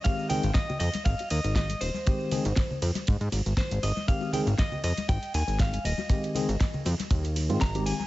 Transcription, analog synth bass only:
X:1
M:4/4
L:1/16
Q:"Swing 16ths" 1/4=119
K:Ab
V:1 name="Analog synth bass" clef=bass
z3 A,,, z2 F,, z A,,, z E,, A,,,2 z E,,, z | z3 A,,, z2 F,, z A,, A,, A,,, A,,, z A,,, A,,, z | z3 A,,, z2 F,, z A,,, z E,, A,,,2 z E,,, z | z3 A,,, z2 F,, z E,,3 A,, A,,,2 z2 |]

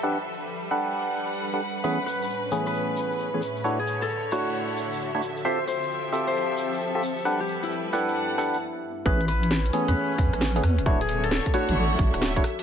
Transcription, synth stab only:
X:1
M:4/4
L:1/16
Q:"Swing 16ths" 1/4=133
K:A
V:1 name="Synth stab"
[D=GABf] z4 z [DGABf]6- [DGABf] [DGABf] z2 | [E,A,B,CG] z4 z [E,A,B,CG]6- [E,A,B,CG] [E,A,B,CG] z2 | [A,DEFc] z4 z [A,DEFc]6- [A,DEFc] [A,DEFc] z2 | [=C=F=GAe] z4 z [CFGAe]6- [CFGAe] [CFGAe] z2 |
[D=GABf] z4 z [DGABf]4 [DGABf]2 z4 | [E,A,B,CG] z4 z [E,A,B,CG]6- [E,A,B,CG] [E,A,B,CG] z2 | [A,DEFc] z4 z [A,DEFc]6- [A,DEFc] [A,DEFc] z2 |]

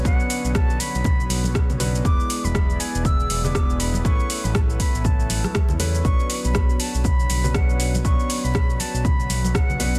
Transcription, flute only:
X:1
M:4/4
L:1/16
Q:"Swing 16ths" 1/4=120
K:Bm
V:1 name="Flute"
f4 a2 b6 z4 | d'3 b3 ^g2 e'3 d'3 b2 | c'3 b a2 b2 a6 z2 | c'3 b3 a2 b4 f3 z |
c'3 b3 a2 b4 f3 z |]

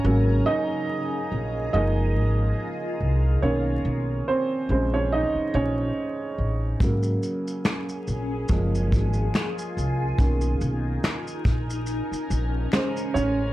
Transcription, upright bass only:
X:1
M:4/4
L:1/16
Q:"Swing 16ths" 1/4=71
K:Bbm
V:1 name="Upright bass" clef=bass
A,,,2 z4 B,,,2 G,,,2 A,,,2 z2 C,,2 | =B,,,2 B,,,2 z2 _B,,,3 z B,,,2 z2 =A,,,2 | A,,,2 z4 B,,,2 G,,,2 A,,,2 z2 C,,2 | =B,,,2 B,,,2 z2 _B,,,3 z B,,,2 z2 =A,,,2 |]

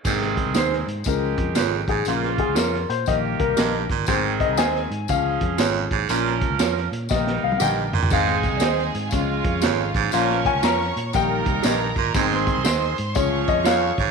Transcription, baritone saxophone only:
X:1
M:4/4
L:1/8
Q:"Swing" 1/4=119
K:Ab
V:1 name="Baritone saxophone" clef=bass
A,, z4 z F,, A,, | B,, z4 z G,, B,, | A,, z4 z F,, A,, | B,, z4 z G,, B,, |
A,, z4 z F,, A,, | B,, z4 z G,, B,, | A,, z4 z F,, A,, |]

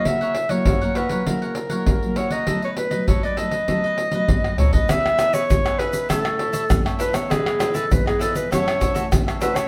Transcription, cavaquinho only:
X:1
M:4/4
L:1/16
Q:1/4=99
K:E
V:1 name="Cavaquinho"
[E^Acf] [Acf] z [Acf] [EAcf] [Acf] [EAcf] [Acf] [EAcf] [Acf] z [Acf]3 [EAcf] [Acf] | [ABd] [Bd] z [Bd] [ABd] [Bd] [ABd] [Bd] [ABd] [Bd] z [Bd]3 [ABd] [Bd] | [DGBe]2 [DGBe] [DGBe] z [GBe] [DGBe]2 [EAce] [Ace] [EAce] [EAce] z [Ace] [EAce] [Ace] | [EGBd]2 [EGBd] [EGBd] z [GBd] [EGBd]2 [FAce] [Ace] [FAce] [FAce] z [Ace] [FAce] [Ace] |]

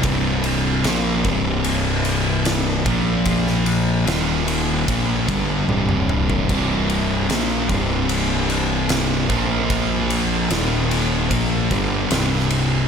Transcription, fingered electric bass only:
X:1
M:4/4
L:1/8
Q:1/4=75
K:Cm
V:1 name="Fingered electric bass" clef=bass
C,,,2 B,,, C,,,4 B,,,- | B,,,2 E,,,2 B,,, G,,, C,,,2 | C,,,2 B,,, C,,,4 B,,,- | B,,,2 E,,,2 B,,, G,,, C,,,2 |]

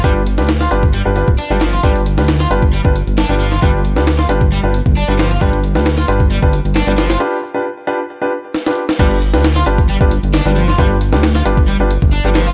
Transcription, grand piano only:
X:1
M:4/4
L:1/16
Q:1/4=134
K:Gmix
V:1 name="Grand piano"
[DFGB] z2 [DFGB] z2 [DFGB] z2 [DFGB] [DFGB] z2 [DFGB] z2 | [DFGB] z2 [DFGB] z2 [DFGB] z2 [DFGB] z3 [DFGB] z2 | [DFGB] z2 [DFGB] z2 [DFGB] z2 [DFGB] z3 [DFGB] z2 | [DFGB] z2 [DFGB] z2 [DFGB] z2 [DFGB] z3 [DFGB] z2 |
[DFGB] z2 [DFGB] z2 [DFGB] z2 [DFGB] z3 [DFGB] z2 | [DFGB] z2 [DFGB] z2 [DFGB] z2 [DFGB] z3 [DFGB] z2 | [DFGB] z2 [DFGB] z2 [DFGB] z2 [DFGB] z3 [DFGB] z2 |]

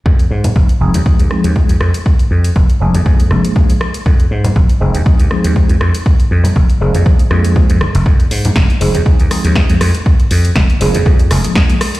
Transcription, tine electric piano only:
X:1
M:4/4
L:1/8
Q:"Swing 16ths" 1/4=120
K:Fdor
V:1 name="Tine electric piano"
z3 [F,A,CEA] [F,A,CEA] [F,A,CEA] [F,A,CEA] z | z3 [F,A,B,DA] [F,A,B,DA] [F,A,B,DA] [F,A,B,DA] z | z3 [F,A,CEA] [F,A,CEA] [F,A,CEA] [F,A,CEA] z | z3 [F,A,B,DA] [F,A,B,DA] [F,A,B,DA] [F,A,B,DA] z |
z3 [F,A,CEA] [F,A,CEA] [F,A,CEA] [F,A,CEA] z | z3 [F,A,B,DA] [F,A,B,DA] [F,A,B,DA] [F,A,B,DA] z |]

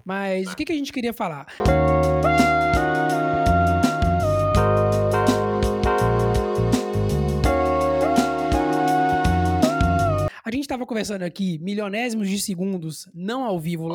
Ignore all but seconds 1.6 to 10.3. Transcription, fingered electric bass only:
X:1
M:4/4
L:1/16
Q:"Swing 16ths" 1/4=83
K:Ebdor
V:1 name="Fingered electric bass" clef=bass
E,,6- E,, z3 F,,2 z F,, =G,,,2 | A,,,6- A,,, z B,,,2 z B,,, z A,,, =D,,2 | E,,6- E,, z3 F,,2 z F,, =G,,,2 |]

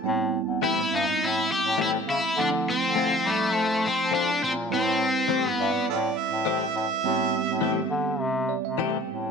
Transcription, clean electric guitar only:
X:1
M:4/4
L:1/8
Q:1/4=103
K:Am
V:1 name="Clean electric guitar"
z2 [E,A,CG] z3 [E,A,CG] z | z2 [A,CF] z3 [A,CF] z | z2 [E,A,CG] z3 [E,A,CG] z | z2 [E,A,CG] z3 [E,A,CG] z |]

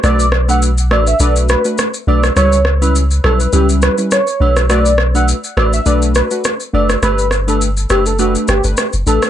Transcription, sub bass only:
X:1
M:4/4
L:1/16
Q:"Swing 16ths" 1/4=103
K:Bm
V:1 name="Sub bass" clef=bass
B,,,6 A,,,2 B,,,3 z3 B,,,2 | C,,6 B,,,2 C,,3 z3 B,,,2- | B,,,6 A,,,2 B,,,3 z3 F,,,2 | G,,,6 F,,,4 G,,, G,,, z F,,, A,,, z |]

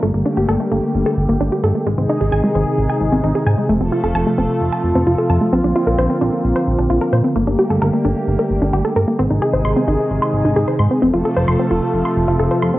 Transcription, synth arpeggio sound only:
X:1
M:4/4
L:1/16
Q:1/4=131
K:Gm
V:1 name="Synth arpeggio sound"
A, B, D G A A, B, z2 A z B, D G A A, | _A, C E _A _a A, C z2 a z C E A a A, | A, C F A a A, C z2 a z C F A a A, | C D F B c C D z2 c z D F B c C |
B, D G A B B, D z2 B z D G A B B, | C E _A c c' C E z2 c' z E A c c' C | C F A c c' C F z2 c' z F A c c' C |]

